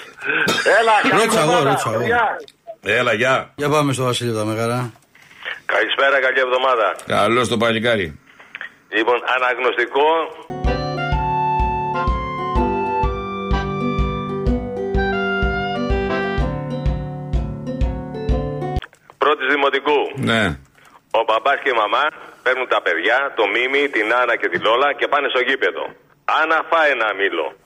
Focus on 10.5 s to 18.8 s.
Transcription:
Already playing: steel-string acoustic guitar A2 D3 F#3 C4 F#4
10.64 steel-string acoustic guitar D3 C4, harmonica G4 B4 D5, kick
10.97 steel-string acoustic guitar F#4, harmonica F5
11.12 steel-string acoustic guitar F#3, harmonica A5, kick
11.60 steel-string acoustic guitar A2, kick
11.94 steel-string acoustic guitar C4, harmonica F5 A5 C6
12.07 steel-string acoustic guitar F#3, kick
12.38 steel-string acoustic guitar F#4
12.55 steel-string acoustic guitar G2 G3 B3 F4 G4, harmonica A5, kick
12.86 steel-string acoustic guitar G4
13.02 steel-string acoustic guitar G3, harmonica D6, kick
13.51 steel-string acoustic guitar D3, harmonica G5 B5 D6, kick
13.80 steel-string acoustic guitar B3
13.99 steel-string acoustic guitar G3, kick
14.29 steel-string acoustic guitar G4
14.45 steel-string acoustic guitar G2 B3, kick
14.76 steel-string acoustic guitar G4
14.94 steel-string acoustic guitar G3, harmonica G5, kick
15.13 harmonica F5
15.42 steel-string acoustic guitar D3, kick
15.76 steel-string acoustic guitar B3, harmonica D5
15.90 steel-string acoustic guitar G3, harmonica G4, kick
16.09 harmonica C4 E4 G4
16.23 steel-string acoustic guitar F4
16.38 steel-string acoustic guitar D3 F#3 C4, kick
16.70 steel-string acoustic guitar C4
16.86 steel-string acoustic guitar F#3, kick
17.33 steel-string acoustic guitar A2, kick
17.67 steel-string acoustic guitar C4
17.81 steel-string acoustic guitar F#3, kick
18.14 steel-string acoustic guitar A4
18.29 steel-string acoustic guitar D3 C4, kick
18.61 steel-string acoustic guitar F#4

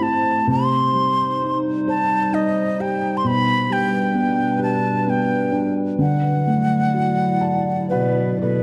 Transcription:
Already playing: felt piano A2 E3 C4 G4, ambient pad A3 G4 C5
0.00 felt piano E4, flute A5
0.47 felt piano C3, ambient pad G3 D#4 C5, flute C6
0.94 felt piano G3
1.42 felt piano D#4
1.88 felt piano C5, flute A5
2.32 felt piano D#4, flute D#5
2.80 felt piano G4, flute G5
3.17 flute C6
3.24 felt piano B2, ambient pad B2 G3 D4 B4, flute B5
3.70 felt piano G3, flute G5
4.14 felt piano B3
4.59 felt piano G4
4.63 flute A5
5.07 felt piano B3, flute G5
5.52 felt piano D4
5.99 felt piano D3, ambient pad F#3 E4 D5, flute F#5
6.47 felt piano A3
6.94 felt piano F#4
7.41 felt piano D5 A5
7.89 cello B2, felt piano F#4 F#5, flute B4
8.41 cello B2, felt piano A4 D5, flute B4

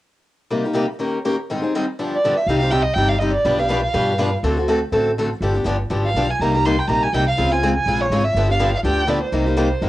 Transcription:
0.50 steel-string acoustic guitar C3 G3 A#3 D#4 G4
0.64 steel-string acoustic guitar A#3 D#4 G4
0.73 steel-string acoustic guitar C3 G3 A#3 D#4 G4
0.99 steel-string acoustic guitar D#3 A#3 C#4 G4 A#4
1.25 steel-string acoustic guitar D#3 A#3 C#4 G4 A#4
1.50 steel-string acoustic guitar G#2 D#3 G3 C4 D#4 G#4
1.62 steel-string acoustic guitar G3 C4 D#4 G#4
1.75 steel-string acoustic guitar G#2 D#3 G3 C4 D#4 G#4
1.99 steel-string acoustic guitar G2 D3 F3 B3 D4 G4
2.15 violin D5
2.24 steel-string acoustic guitar G2 D3 F3 B3 D4 G4
2.36 violin E5
2.47 upright bass C2, steel-string acoustic guitar C3 G3 C4 D#4 G4, violin F5
2.59 steel-string acoustic guitar C4 D#4 G4, violin F5
2.71 steel-string acoustic guitar C3 G3 C4 D#4 G4, violin G5
2.83 violin D#5
2.94 upright bass G1, steel-string acoustic guitar C3 C4, violin G5
2.98 steel-string acoustic guitar G3 D#4 G4
3.09 violin F5
3.18 steel-string acoustic guitar C3 G3 C4 D#4 G4, violin D#5
3.33 violin D5
3.45 upright bass B1, steel-string acoustic guitar B2 F3 B3 D4 G4 B4
3.59 steel-string acoustic guitar B3 D4 G4 B4, violin F5
3.69 steel-string acoustic guitar B2 F3 B3 D4 G4 B4
3.83 violin F5
3.94 upright bass G2, steel-string acoustic guitar B2 F3 B3 D4 G4 B4
4.18 steel-string acoustic guitar B2 F3 B3 D4 G4 B4
4.43 upright bass D2, steel-string acoustic guitar D3 A3 C4 F#4 A4
4.57 steel-string acoustic guitar C4 F#4 A4
4.68 steel-string acoustic guitar D3 A3 C4 F#4 A4
4.92 upright bass A1, steel-string acoustic guitar D3 A3 C4 F#4 A4
5.18 steel-string acoustic guitar D3 A3 C4 F#4 A4
5.40 upright bass G1, steel-string acoustic guitar D3 F3 B3 D4 G4
5.54 steel-string acoustic guitar B3 D4 G4
5.64 upright bass G1, steel-string acoustic guitar D3 F3 B3 D4 G4
5.90 upright bass G#1, steel-string acoustic guitar D3 F3 B3 D4 G4
6.06 violin F5
6.14 upright bass B1, steel-string acoustic guitar D3 F3 B3 D4 G4
6.30 violin G#5
6.40 upright bass C2, steel-string acoustic guitar C3 G3 A#3 D#4 G4, violin A#5
6.54 steel-string acoustic guitar A#3 D#4 G4, violin A#5
6.65 steel-string acoustic guitar C3 G3 A#3 D#4 G4, violin C6
6.79 violin G5
6.88 upright bass A#1, steel-string acoustic guitar C3 G3 A#3 D#4 G4, violin A#5
7.03 violin G#5
7.13 upright bass C2, steel-string acoustic guitar C3 G3 A#3 D#4 G4, violin G5
7.28 violin F5
7.37 upright bass C#2, steel-string acoustic guitar C#3 G#3 C4 F4 G#4
7.51 steel-string acoustic guitar C4 F4 G#4, violin G#5
7.63 steel-string acoustic guitar C#3 G#3 C4 F4 G#4
7.76 violin G#5
7.86 upright bass A#1, steel-string acoustic guitar C#3 G#3 C4 F4 G#4
8.01 violin C#5
8.10 upright bass G#1, steel-string acoustic guitar C#3 G#3 C4 F4 G#4
8.24 violin E5
8.35 upright bass G1, steel-string acoustic guitar D3 F3 B3 D4 G4
8.49 steel-string acoustic guitar B3 D4 G4, violin F5
8.59 steel-string acoustic guitar D3 F3 B3 D4 G4
8.75 violin F5
8.83 upright bass D2, steel-string acoustic guitar D3 F3 B3 D4 G4, violin G5
9.07 steel-string acoustic guitar D3 F3 B3 D4 G4, violin D5
9.24 violin C5
9.32 upright bass C2, steel-string acoustic guitar C3 G3 A#3 D#4 G4
9.46 steel-string acoustic guitar A#3 D#4 G4
9.56 steel-string acoustic guitar C3 G3 A#3 D#4 G4
9.81 upright bass G1, steel-string acoustic guitar C3 G3 A#3 D#4 G4

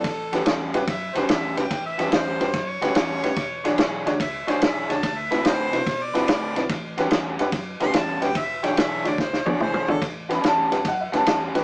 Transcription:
Already playing: harmonica A4
0.04 fingered electric bass A1, kick, snare, ride
0.32 fingered electric bass E2, overdriven electric guitar A2 G3 C#4 F#4, upright piano C#4 F#4 G4 B4, snare, ride
0.45 fingered electric bass E2, overdriven electric guitar A2 G3 C#4 F#4, snare, ride
0.74 fingered electric bass G2, upright piano C#4 F#4 G4 B4, snare, ride
0.87 fingered electric bass F#2, harmonica E5, kick, snare, ride
1.15 fingered electric bass D2, overdriven electric guitar A2 G3 C#4 F#4, upright piano C#4 F#4 G4 B4, harmonica C5, snare, ride
1.29 fingered electric bass E2, overdriven electric guitar A2 G3 C#4 F#4, harmonica E5, snare, ride
1.57 fingered electric bass C#2, upright piano C#4 F#4 G4 B4, harmonica G5, snare, ride
1.70 fingered electric bass A1, kick, snare, ride
1.86 harmonica E5
1.98 fingered electric bass E2, overdriven electric guitar A2 G3 C#4 F#4, upright piano C#4 F#4 G4 B4, snare, ride
2.11 fingered electric bass E2, overdriven electric guitar A2 G3 C#4 F#4, harmonica C5, snare, ride
2.40 fingered electric bass G2, upright piano C#4 F#4 G4 B4, snare, ride
2.53 fingered electric bass F#2, kick, snare, ride
2.69 harmonica C#5
2.82 fingered electric bass D2, overdriven electric guitar A2 G3 C#4 F#4, upright piano C#4 F#4 G4 B4, snare, ride
2.95 fingered electric bass E2, overdriven electric guitar A2 G3 C#4 F#4, snare, ride
3.23 fingered electric bass F#1, upright piano C#4 F#4 G4 B4, snare, ride
3.36 fingered electric bass E1, kick, snare, ride
3.64 fingered electric bass B1, overdriven electric guitar E3 D4 G#4 C#5, upright piano D4 F#4 G#4 C#5, snare, ride
3.78 fingered electric bass B1, overdriven electric guitar E3 D4 G#4 C#5, snare, ride
4.06 fingered electric bass D2, upright piano D4 F#4 G#4 C#5, snare, ride
4.20 fingered electric bass C#2, harmonica E5, kick, snare, ride
4.47 fingered electric bass A1, overdriven electric guitar E3 D4 G#4 C#5, upright piano D4 F#4 G#4 C#5, harmonica C5, snare, ride
4.60 fingered electric bass B1, overdriven electric guitar E3 D4 G#4 C#5, harmonica E5, snare, ride
4.89 fingered electric bass C#2, upright piano D4 F#4 G#4 C#5, harmonica A5, snare, ride
5.03 fingered electric bass D2, kick, snare, ride
5.18 harmonica E5
5.31 fingered electric bass A2, overdriven electric guitar D3 C4 F#4 B4, upright piano C4 E4 F#4 B4, snare, ride
5.44 fingered electric bass A2, overdriven electric guitar D3 C4 F#4 B4, harmonica C5, snare, ride
5.73 fingered electric bass C3, upright piano C4 E4 F#4 B4, snare, ride
5.87 fingered electric bass B2, kick, snare, ride
6.03 harmonica D5
6.14 fingered electric bass G2, overdriven electric guitar D3 C4 F#4 B4, upright piano C4 E4 F#4 B4, snare, ride
6.27 fingered electric bass A2, overdriven electric guitar D3 C4 F#4 B4, snare, ride
6.56 fingered electric bass B1, upright piano C4 E4 F#4 B4, snare, ride
6.69 fingered electric bass A1, kick, snare, ride
6.97 fingered electric bass E2, overdriven electric guitar A2 G3 C#4 F#4, upright piano C#4 F#4 G4 B4, snare, ride
7.11 fingered electric bass E2, overdriven electric guitar A2 G3 C#4 F#4, snare, ride
7.39 fingered electric bass G2, upright piano C#4 F#4 G4 B4, snare, ride
7.52 fingered electric bass F#2, kick, snare, ride
7.80 fingered electric bass D2, overdriven electric guitar A2 G3 C#4 F#4, upright piano C#4 F#4 G4 B4, harmonica C6, snare, ride
7.93 fingered electric bass E2, overdriven electric guitar A2 G3 C#4 F#4, harmonica A5, snare, ride
8.21 fingered electric bass D2, upright piano C#4 F#4 G4 B4, harmonica G5, snare, ride
8.35 fingered electric bass E1, harmonica E5, kick, snare, ride
8.63 fingered electric bass B1, overdriven electric guitar E3 D4 G#4 C#5, upright piano D4 F#4 G#4 C#5, harmonica G5, snare, ride
8.76 fingered electric bass B1, overdriven electric guitar E3 D4 G#4 C#5, harmonica E5, snare, ride
9.04 fingered electric bass D2, upright piano D4 F#4 G#4 C#5, harmonica D5, snare, ride
9.18 fingered electric bass C#2, harmonica C5, kick, snare
9.33 snare
9.46 fingered electric bass A1, overdriven electric guitar E3 D4 G#4 C#5, upright piano D4 F#4 G#4 C#5, harmonica D5, high tom
9.60 fingered electric bass B1, overdriven electric guitar E3 D4 G#4 C#5, harmonica C5, mid tom
9.74 mid tom
9.88 fingered electric bass G#1, upright piano D4 F#4 G#4 C#5, harmonica A4, floor tom
10.02 fingered electric bass A1, kick, snare, ride
10.29 fingered electric bass E2, overdriven electric guitar A2 G3 C#4 F#4, upright piano C#4 F#4 G4 B4 B5, snare, ride
10.41 fingered electric bass E2, overdriven electric guitar A2 G3 C#4 F#4, upright piano G#5, snare, ride
10.46 upright piano A5
10.71 fingered electric bass G2, upright piano C#4 F#4 G4 B4, snare, ride
10.85 fingered electric bass F#2, upright piano F#5, kick, snare, ride
11.01 upright piano E5
11.12 fingered electric bass D2, overdriven electric guitar A2 G3 C#4 F#4, upright piano C#4 F#4 G4 B4 A5, snare, ride
11.26 fingered electric bass E2, overdriven electric guitar A2 G3 C#4 F#4, snare, ride
11.54 fingered electric bass E2, upright piano C#4 F#4 G4 B4, snare, ride

